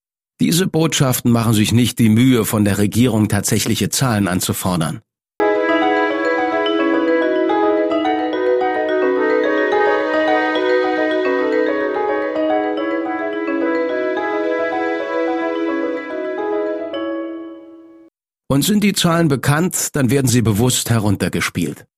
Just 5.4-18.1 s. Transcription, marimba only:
5.42 5.59 D#4 medium
5.55 5.73 B4 medium
5.69 5.87 D#4 loud
5.83 6.01 G#4 medium
5.97 6.15 B4 medium
6.11 6.29 E4 medium
6.25 6.43 B4 loud
6.39 6.57 D#4 medium
6.52 6.70 G#4 medium
6.66 6.84 E4 loud
6.80 6.98 C#4 medium
6.94 7.12 D#4 medium
7.08 7.26 B4 loud
7.22 7.40 F#4 medium
7.36 7.54 E4 medium
7.49 7.68 G#4 loud
7.63 7.81 D#4 medium
7.77 7.95 B4 medium
7.92 8.09 D#4 loud
8.05 8.23 A4 medium
8.19 8.37 B4 medium
8.33 8.51 F#4 medium
8.46 8.65 B4 loud
8.61 8.79 D#4 medium
8.74 8.93 A4 medium
8.89 9.07 F#4 loud
9.02 9.20 C#4 medium
9.16 9.34 D#4 medium
9.30 9.48 B4 loud
9.44 9.62 G#4 medium
9.58 9.76 F#4 medium
9.72 9.90 A4 loud
9.86 10.04 D#4 medium
10.00 10.18 B4 medium
10.14 10.32 D#4 loud
10.28 10.45 A4 medium
10.42 10.59 B4 medium
10.55 10.73 F#4 loud
10.69 10.87 B4 loud
10.83 11.01 D#4 medium
10.97 11.15 A4 medium
11.11 11.29 F#4 loud
11.25 11.43 C#4 medium
11.39 11.57 D#4 medium
11.52 11.70 B4 loud
11.66 11.84 G#4 medium
11.80 11.98 F#4 medium
11.95 12.12 A4 medium
12.08 12.26 D#4 medium
12.22 12.40 B4 medium
12.36 12.54 D#4 loud
12.50 12.68 G#4 medium
12.64 12.82 B4 medium
12.77 12.95 E4 medium
12.91 13.09 B4 medium
13.05 13.23 D#4 medium
13.19 13.37 G#4 medium
13.33 13.51 E4 medium
13.47 13.65 C#4 medium
13.61 13.79 D#4 medium
13.75 13.93 B4 medium
13.89 14.07 F#4 medium
14.03 14.21 E4 medium
14.17 14.34 G#4 medium
14.30 14.48 D#4 medium
14.44 14.62 B4 medium
14.72 14.90 G#4 medium
14.86 15.04 B4 medium
15.00 15.18 E4 medium
15.13 15.31 B4 medium
15.28 15.46 D#4 medium
15.42 15.59 G#4 medium
15.56 15.73 E4 medium
15.69 15.87 C#4 medium
15.83 16.01 D#4 medium
15.97 16.15 B4 medium
16.11 16.29 F#4 medium
16.24 16.43 E4 medium
16.38 16.56 G#4 medium
16.52 16.70 D#4 medium
16.66 16.84 B4 medium
16.94 17.20 E4 medium

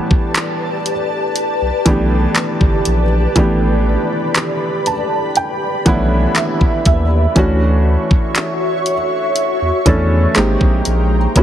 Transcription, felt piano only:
0.00 0.91 E3 medium
0.00 0.92 A3 medium
0.00 0.92 B3 medium
0.00 0.92 D4 medium
0.00 0.93 G4 medium
1.85 3.02 E3 medium
1.85 3.03 A3 medium
1.85 3.03 B3 medium
1.85 3.03 D4 medium
1.85 3.04 G4 medium
3.36 4.91 E3 medium
3.36 4.92 A3 medium
3.36 4.92 B3 medium
3.36 4.92 D4 medium
3.36 4.93 G4 medium
4.87 5.33 A5 medium
5.37 5.83 G5 medium
5.85 7.02 E3 medium
5.85 7.03 A3 medium
5.85 7.03 B3 medium
5.85 5.93 C#4 medium
5.85 7.04 E4 loud
5.85 6.33 F#5 medium
5.94 7.07 D4 medium
6.37 6.83 E5 medium
6.87 7.33 E5 medium
7.35 8.91 E3 medium
7.35 8.92 A3 medium
7.35 8.92 C#4 medium
7.35 8.92 D4 medium
7.35 8.93 F#4 medium
9.86 10.36 E3 medium
9.86 10.36 A3 medium
9.86 10.36 C#4 medium
9.86 10.37 D4 medium
9.86 10.37 A4 medium
10.35 11.16 G#3 medium
10.35 11.16 A#3 medium
10.35 11.16 C4 medium
10.35 11.17 D#4 medium
10.35 11.17 G4 medium
11.35 11.43 G3 medium
11.35 11.43 B3 medium
11.35 11.43 C#4 medium
11.35 11.43 E4 medium
11.35 11.43 F#4 medium

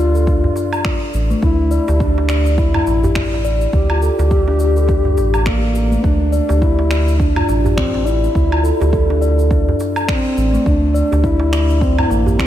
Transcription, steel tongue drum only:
0.00 0.13 D5 medium
0.15 0.27 A4 medium
0.27 0.84 D4 medium
0.84 1.29 D5 medium
1.30 1.42 A3 medium
1.42 1.52 D4 medium
1.71 1.87 D5 medium
1.88 2.00 G4 medium
2.00 2.10 D4 medium
2.29 2.73 D5 medium
2.75 3.02 E4 medium
3.03 3.15 G4 medium
3.16 3.44 D5 medium
3.45 3.74 D5 medium
3.90 4.01 F4 medium
4.02 4.17 A4 medium
4.19 4.31 G4 medium
4.31 4.46 D5 medium
4.47 4.55 D4 medium
4.60 4.75 D5 medium
4.76 4.88 A4 medium
4.88 5.45 D4 medium
5.46 5.90 D5 medium
5.91 6.03 A3 medium
6.03 6.14 D4 medium
6.32 6.48 D5 medium
6.49 6.61 G4 medium
6.62 6.72 D4 medium
6.91 7.35 D5 medium
7.36 7.64 F4 medium
7.65 7.77 G4 medium
7.77 8.04 D5 medium
8.06 8.35 D5 medium
8.51 8.63 F4 medium
8.63 8.79 A4 medium
8.80 8.92 G4 medium
8.92 9.09 A4 loud
9.10 9.17 D4 medium
9.21 9.37 D5 loud
9.38 9.50 A4 medium
9.50 10.07 D4 medium
10.08 10.52 D5 medium
10.53 10.65 A3 medium
10.66 10.76 D4 medium
10.94 11.10 D5 loud
11.11 11.23 G4 medium
11.23 11.33 D4 medium
11.52 11.96 D5 medium
11.98 12.25 E4 medium
12.27 12.38 G4 medium
12.39 12.46 D5 medium

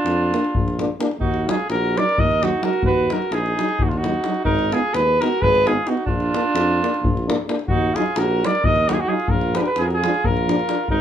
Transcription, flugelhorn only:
0.00 1.01 F4 medium
1.21 1.51 F#4 medium
1.49 1.70 G#4 medium
1.71 1.99 A#4 loud
1.98 2.21 D5 loud
2.19 2.45 D#5 loud
2.44 2.66 F#4 medium
2.65 2.84 A#4 medium
2.86 3.14 B4 medium
3.13 3.35 A#4 medium
3.33 3.84 G#4 loud
3.83 3.90 F#4 medium
3.89 3.98 F4 medium
3.97 4.45 F#4 medium
4.45 4.75 A#4 loud
4.73 4.96 G#4 medium
4.94 5.22 B4 loud
5.21 5.44 A#4 loud
5.42 5.68 B4 loud
5.67 5.90 G#4 medium
5.88 6.07 F#4 medium
6.07 7.44 F4 medium
7.68 7.97 F#4 medium
7.95 8.20 G#4 medium
8.18 8.47 A#4 medium
8.45 8.66 D5 loud
8.65 8.90 D#5 loud
8.89 8.95 F#4 medium
8.93 9.01 G#4 medium
9.00 9.10 F#4 loud
9.09 9.31 G#4 medium
9.29 9.57 A#4 medium
9.56 9.68 A#4 medium
9.56 9.61 B4 medium
9.66 9.80 B4 loud
9.78 9.86 G#4 medium
9.84 9.96 A#4 medium
9.94 10.27 G#4 loud
10.25 10.89 A#4 medium
10.90 11.00 A#4 medium

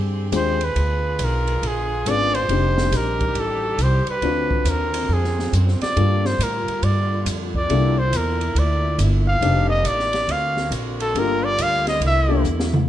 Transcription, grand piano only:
0.32 0.58 G#3 medium
0.32 0.58 C4 medium
0.32 0.58 D4 medium
0.32 0.58 F4 medium
0.32 0.58 G4 medium
2.07 2.32 B3 medium
2.07 2.32 C#4 medium
2.07 2.32 D4 medium
2.07 2.32 F4 medium
2.07 2.32 G#4 medium
2.50 3.70 C4 medium
2.50 3.71 D4 medium
2.50 3.70 D#4 medium
2.50 3.71 G4 soft
2.50 3.71 C5 medium
4.23 5.43 C4 medium
4.23 5.43 D4 medium
4.23 5.43 F4 medium
4.23 5.43 F#4 medium
4.23 5.43 D5 medium
5.96 6.21 A#3 medium
5.96 6.21 D4 medium
5.96 6.21 F4 medium
5.96 6.21 G4 medium
5.96 6.21 A4 medium
7.70 7.94 A#3 medium
7.70 7.95 D4 medium
7.70 7.95 E4 medium
7.70 7.95 G4 medium
7.70 7.95 A4 medium
9.42 9.67 C4 medium
9.42 9.67 D4 medium
9.42 9.67 D#4 medium
9.42 9.68 G4 medium
9.42 9.67 A4 medium
11.16 11.40 A#3 medium
11.16 11.41 D4 medium
11.16 11.41 F4 medium
11.16 11.41 G4 medium
11.16 11.41 A4 medium
12.29 12.43 A#3 medium
12.29 12.43 D4 medium
12.29 12.43 E4 medium
12.29 12.42 G4 medium
12.29 12.43 A4 medium

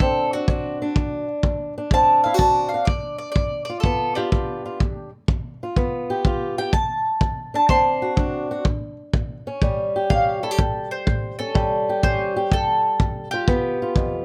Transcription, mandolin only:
0.00 0.31 A4 medium
0.33 1.26 F#4 medium
1.94 2.23 A5 loud
2.24 2.38 F5 medium
2.38 2.68 A5 medium
2.69 2.86 F5 medium
2.85 3.17 D5 medium
3.18 3.30 D5 medium
3.32 3.64 D5 medium
3.65 3.80 D5 medium
3.80 4.14 A4 medium
4.15 5.08 D4 medium
4.15 5.10 G4 medium
6.58 6.73 G5 medium
6.73 7.52 A5 medium
7.55 7.68 A5 medium
7.69 9.10 A5 medium
7.69 8.63 C6 medium
10.10 10.42 F5 medium
10.43 10.90 A4 medium
10.91 11.38 C5 medium
11.39 12.01 A4 medium
12.04 12.50 C5 medium
12.53 13.31 A4 medium
13.31 14.24 G4 medium

